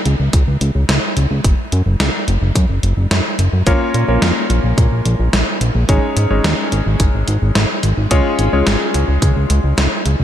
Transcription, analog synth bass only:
0.06 0.16 C#2 medium
0.20 0.30 C#2 medium
0.33 0.43 C#2 loud
0.47 0.57 C#2 medium
0.61 0.71 C#2 medium
0.75 0.85 C#2 medium
0.89 0.99 C#2 loud
1.17 1.27 C#2 medium
1.31 1.41 C#2 medium
1.44 1.54 F#1 loud
1.72 1.82 F#2 medium
1.86 1.96 F#1 medium
2.00 2.10 C#2 loud
2.28 2.38 F#1 medium
2.42 2.52 F#1 medium
2.56 2.66 F#2 loud
2.69 2.79 F#1 medium
2.83 2.93 F#1 medium
2.97 3.07 F#1 medium
3.11 3.21 F#2 loud
3.39 3.49 F#1 medium
3.53 3.63 F#2 medium
3.67 3.77 A#1 loud
3.94 4.04 A#2 medium
4.08 4.18 A#1 medium
4.22 4.32 F2 loud
4.50 4.60 A#1 medium
4.64 4.74 A#1 medium
4.78 4.88 A#1 loud
4.92 5.02 A#1 medium
5.06 5.16 A#1 medium
5.19 5.29 A#1 medium
5.33 5.43 A#1 loud
5.61 5.71 A#1 medium
5.75 5.85 A#1 medium
5.89 5.99 G#1 loud
6.17 6.27 G#2 medium
6.31 6.41 G#1 medium
6.44 6.54 D#2 loud
6.72 6.82 G#1 medium
6.86 6.96 G#1 medium
7.00 7.10 G#1 loud
7.14 7.24 G#1 medium
7.28 7.38 G#1 medium
7.42 7.52 G#1 medium
7.56 7.66 G#1 loud
7.83 7.93 G#1 medium
7.97 8.07 G#1 medium
8.11 8.21 C#2 loud
8.39 8.49 G#1 medium
8.53 8.63 C#2 medium
8.67 8.77 G#1 loud
8.94 9.04 C#2 medium
9.08 9.18 C#2 medium
9.22 9.32 C#2 loud
9.36 9.46 C#2 medium
9.50 9.60 C#2 medium
9.64 9.74 C#2 medium
9.78 9.88 C#2 loud
10.06 10.16 C#2 medium
10.20 10.23 C#2 medium

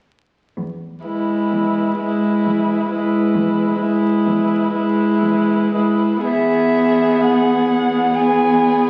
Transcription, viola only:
1.05 1.97 G#3 soft
1.99 2.88 G#3 soft
2.91 3.79 G#3 soft
3.81 4.72 G#3 soft
4.76 5.73 G#3 soft
5.74 6.25 G#3 soft
6.26 8.12 B3 soft
8.16 8.90 B3 soft

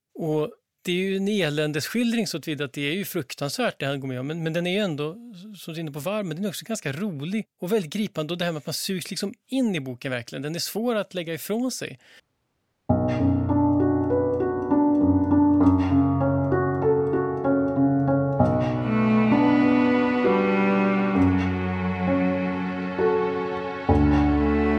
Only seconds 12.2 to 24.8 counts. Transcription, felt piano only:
12.89 15.57 B1 soft
13.19 13.68 F#2 soft
13.49 13.98 D4 soft
13.80 14.29 F#4 soft
14.10 14.59 B4 soft
14.40 14.89 F#4 soft
14.71 15.19 D4 soft
15.01 15.49 F#2 soft
15.31 15.61 D4 soft
15.60 18.36 F#2 soft
15.90 16.39 C#3 soft
16.20 16.70 C#4 soft
16.52 17.01 F#4 soft
16.82 17.32 A4 soft
17.13 17.64 F#4 soft
17.44 17.96 C#4 soft
17.76 18.27 C#3 soft
18.07 18.39 C#4 soft
18.39 21.12 B1 soft
19.31 20.79 D4 soft
20.24 21.12 F#4 soft
20.24 21.12 B4 soft
21.15 23.85 F#2 soft
22.07 23.53 C#4 soft
22.98 23.86 F#4 soft
22.98 23.86 A4 soft
23.89 24.78 D2 soft

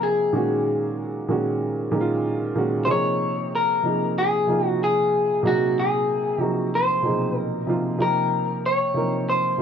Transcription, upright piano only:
0.00 0.34 C3 medium
0.00 0.35 F3 medium
0.00 0.34 A#3 medium
0.00 0.34 D#4 medium
0.00 0.34 F4 medium
0.00 0.20 G4 medium
0.33 1.14 A#2 medium
0.33 1.14 D#3 medium
0.33 1.15 G#3 medium
0.33 1.15 C#4 medium
0.33 1.16 F#4 medium
1.28 1.83 A#2 medium
1.28 1.83 D#3 medium
1.28 1.84 G#3 medium
1.28 1.84 C#4 medium
1.28 1.84 F#4 medium
1.91 2.46 A#2 medium
1.91 2.47 D#3 medium
1.91 2.47 G#3 medium
1.91 2.47 C#4 medium
1.91 2.01 D#4 medium
2.01 2.51 F4 medium
2.55 2.83 A#2 medium
2.55 2.83 D#3 medium
2.55 2.84 G#3 medium
2.55 2.84 C#4 medium
2.55 2.84 F#4 medium
2.87 3.69 C3 medium
2.87 3.69 F3 medium
2.87 3.70 A#3 medium
2.87 3.70 D#4 medium
2.87 3.70 G#4 medium
3.83 4.38 C3 medium
3.83 4.38 F3 medium
3.83 4.39 A#3 medium
3.83 4.39 D#4 medium
3.83 4.39 G#4 medium
4.47 5.29 C3 medium
4.47 5.29 F3 medium
4.47 5.29 A#3 medium
4.47 5.30 D#4 medium
4.47 5.30 F4 medium
5.43 5.51 A#2 medium
5.43 6.25 F#3 medium
5.43 6.25 A#3 medium
5.43 6.25 D#4 medium
5.43 6.26 G#4 medium
5.49 6.28 C3 medium
6.38 6.93 C3 medium
6.38 6.93 F3 medium
6.38 6.94 A#3 medium
6.38 6.94 D#4 medium
6.38 6.95 G#4 medium
7.03 7.10 B2 soft
7.03 7.57 F3 medium
7.03 7.58 A#3 medium
7.03 7.58 D#4 medium
7.03 7.59 G#4 medium
7.09 7.60 C3 medium
7.67 7.94 C3 medium
7.67 7.94 F3 medium
7.67 7.95 A#3 medium
7.67 7.95 D#4 medium
7.67 7.95 F4 medium
7.98 8.80 C3 medium
7.98 8.80 F3 medium
7.98 8.81 A#3 medium
7.98 8.81 D#4 medium
7.98 8.81 G4 medium
8.94 9.49 C3 medium
8.94 9.49 F3 medium
8.94 9.49 A#3 medium
8.94 9.50 D#4 medium
8.94 9.50 A#4 medium
9.58 9.61 C3 medium

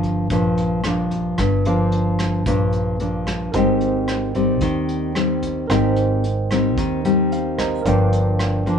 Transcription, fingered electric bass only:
0.00 0.30 G1 medium
0.30 1.34 A#1 medium
1.38 2.46 G1 medium
2.46 3.50 A#1 medium
3.54 4.62 G#1 medium
4.62 5.65 D#2 medium
5.70 6.78 G#1 loud
6.78 7.81 D#2 medium
7.85 8.78 G1 medium

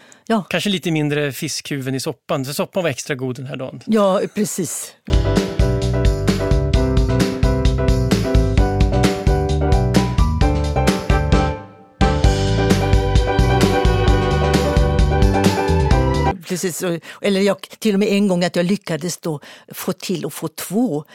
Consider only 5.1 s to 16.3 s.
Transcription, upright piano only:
5.10 5.55 E3 medium
5.25 5.51 D4 medium
5.25 5.51 G4 medium
5.25 5.51 B4 medium
5.25 5.51 E5 medium
5.59 5.85 D4 medium
5.59 5.86 G4 medium
5.59 5.86 B4 medium
5.59 5.86 E5 medium
5.93 6.28 D4 medium
5.93 6.28 G4 medium
5.93 6.28 B4 medium
5.93 6.28 E5 medium
6.39 6.66 D4 medium
6.39 6.66 G4 medium
6.39 6.66 B4 medium
6.39 6.66 E5 medium
6.74 7.39 C3 medium
6.74 7.00 C4 medium
6.74 7.00 G4 medium
6.74 7.00 B4 medium
6.74 7.00 E5 medium
7.08 7.35 C4 medium
7.08 7.35 G4 medium
7.08 7.35 B4 medium
7.08 7.35 E5 medium
7.43 7.69 C4 medium
7.43 7.69 G4 medium
7.43 7.69 B4 medium
7.43 7.69 E5 medium
7.78 8.12 C4 medium
7.78 8.12 G4 medium
7.78 8.12 B4 medium
7.78 8.12 E5 medium
8.24 8.50 C4 medium
8.24 8.49 G4 medium
8.24 8.50 B4 medium
8.24 8.50 E5 medium
8.58 9.22 G2 medium
8.58 8.84 D4 medium
8.58 8.84 G4 medium
8.58 8.84 B4 medium
8.58 8.84 F#5 medium
8.92 9.18 D4 medium
8.92 9.18 G4 medium
8.92 9.18 B4 medium
8.92 9.18 F#5 medium
9.27 9.53 D4 medium
9.27 9.53 G4 medium
9.27 9.53 B4 medium
9.27 9.53 F#5 medium
9.61 9.96 D4 medium
9.61 9.96 G4 medium
9.61 9.66 A#4 medium
9.61 9.72 F#5 medium
9.67 9.99 B4 medium
9.73 9.94 E5 medium
9.73 9.94 G5 medium
9.96 10.18 G5 medium
9.96 10.17 B5 medium
10.19 10.62 B5 medium
10.19 10.62 D6 medium
10.41 11.06 D3 medium
10.41 10.67 D4 medium
10.41 10.67 A4 medium
10.41 10.67 C5 medium
10.41 10.67 G5 medium
10.76 11.02 D4 medium
10.76 11.02 A4 medium
10.76 11.02 C5 medium
10.76 11.02 G5 loud
11.10 11.31 D4 medium
11.10 11.31 A4 medium
11.10 11.31 C5 medium
11.10 11.33 G5 medium
11.32 11.48 D4 loud
11.32 11.48 A4 loud
11.32 11.48 C5 loud
11.39 11.52 G5 loud
12.01 12.17 D4 loud
12.01 12.17 A4 medium
12.01 12.17 C5 medium
12.01 12.17 G5 loud
12.24 12.89 G2 medium
12.24 12.50 D4 medium
12.24 12.50 G4 medium
12.24 12.50 B4 medium
12.24 12.50 G5 medium
12.58 12.76 D4 medium
12.58 12.76 G4 medium
12.58 12.76 B4 medium
12.58 12.76 G5 medium
12.81 13.16 D4 medium
12.81 13.16 G4 medium
12.81 13.16 B4 medium
12.81 13.16 G5 medium
13.27 13.45 D4 medium
13.27 13.45 G4 medium
13.27 13.45 B4 medium
13.27 13.45 G5 medium
13.49 13.67 D4 medium
13.49 13.67 G4 medium
13.49 13.67 B4 medium
13.49 13.67 G5 loud
13.72 13.99 D4 medium
13.72 13.99 G4 medium
13.72 13.99 B4 medium
13.72 13.99 G5 loud
14.06 14.72 G2 medium
14.06 14.33 D4 medium
14.06 14.33 G4 medium
14.06 14.33 B4 medium
14.06 14.33 G5 medium
14.41 14.59 D4 medium
14.41 14.59 G4 medium
14.41 14.59 B4 medium
14.41 14.59 G5 medium
14.64 15.00 G3 medium
14.64 15.00 D4 medium
14.64 14.70 A4 medium
14.64 15.00 D5 loud
14.70 15.02 B4 medium
15.11 15.28 D4 medium
15.11 15.28 G4 medium
15.11 15.28 B4 medium
15.11 15.29 G5 loud
15.34 15.51 D4 medium
15.34 15.51 G4 medium
15.34 15.51 B4 medium
15.34 15.51 G5 loud
15.57 15.83 D4 medium
15.57 15.83 G4 medium
15.57 15.83 B4 medium
15.57 15.83 G5 loud
15.91 16.31 C3 medium
15.91 16.17 E4 medium
15.91 16.17 G4 medium
15.91 16.17 C5 medium
15.91 16.17 G5 loud
16.25 16.31 E4 medium
16.25 16.31 G4 medium
16.25 16.31 C5 medium
16.25 16.31 G5 loud

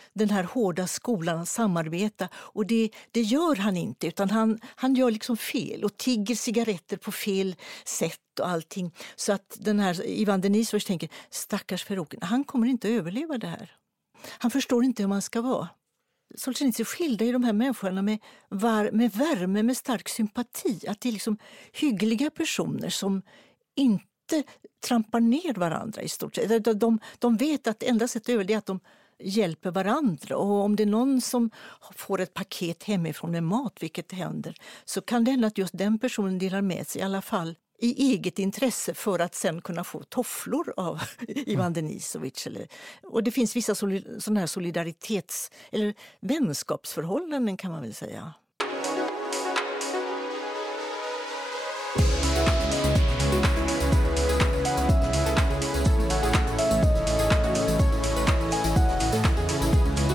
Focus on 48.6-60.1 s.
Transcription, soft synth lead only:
52.23 52.73 E5 loud
52.72 52.97 D#5 loud
52.96 53.94 C#5 loud
53.92 54.67 B4 loud
54.65 54.89 F#5 loud
54.89 55.58 E5 loud
56.10 56.55 F#5 loud
56.58 56.84 E5 medium
56.83 57.79 D#5 loud
57.80 58.54 C#5 loud
58.52 58.76 G#5 loud
58.76 59.45 F#5 loud

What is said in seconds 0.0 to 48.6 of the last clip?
den här hårda skolan att samarbeta och det, det gör han inte utan han, han gör liksom fel och tigger cigaretter på fel sätt och allting. Så att den här Ivan Denisovich tänker, stackars Farouken, han kommer inte att överleva det här. Han förstår inte hur man ska vara. Solzjenitsyn skildrar ju de här människorna med, var, med värme, med stark sympati. Att det är liksom hyggliga personer som inte inte trampar ner varandra i stort sett. De, de vet att enda sättet att överleva är att de hjälper varandra. Och om det är någon som får ett paket hemifrån med mat, vilket händer, så kan det hända att just den personen delar med sig i alla fall i eget intresse för att sen kunna få tofflor av Ivan Denisovich. Eller, och det finns vissa sådana här solidaritets eller vänskapsförhållanden kan man väl säga.